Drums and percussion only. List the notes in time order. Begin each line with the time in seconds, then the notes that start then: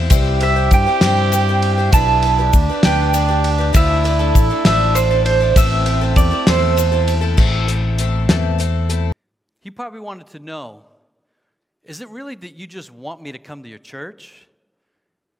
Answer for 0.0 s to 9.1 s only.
0.10 kick, ride, shaker
0.40 ride
0.71 kick, ride, shaker
1.01 snare, ride
1.32 ride, shaker
1.62 ride
1.93 kick, ride, shaker
2.22 ride
2.53 kick, ride, shaker
2.83 snare, ride
3.14 ride, shaker
3.44 ride
3.74 kick, ride, shaker
4.05 ride
4.35 kick, ride, shaker
4.65 snare, ride
4.95 ride, shaker
5.26 ride
5.56 kick, ride, shaker
5.86 ride
6.16 kick, ride, shaker
6.47 snare, ride
6.77 ride, shaker
7.08 ride, shaker
7.38 kick, crash
7.68 closed hi-hat
7.99 closed hi-hat
8.29 snare, closed hi-hat
8.60 closed hi-hat
8.90 closed hi-hat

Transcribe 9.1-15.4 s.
He probably wanted to know is it really that you just want me to come to your church?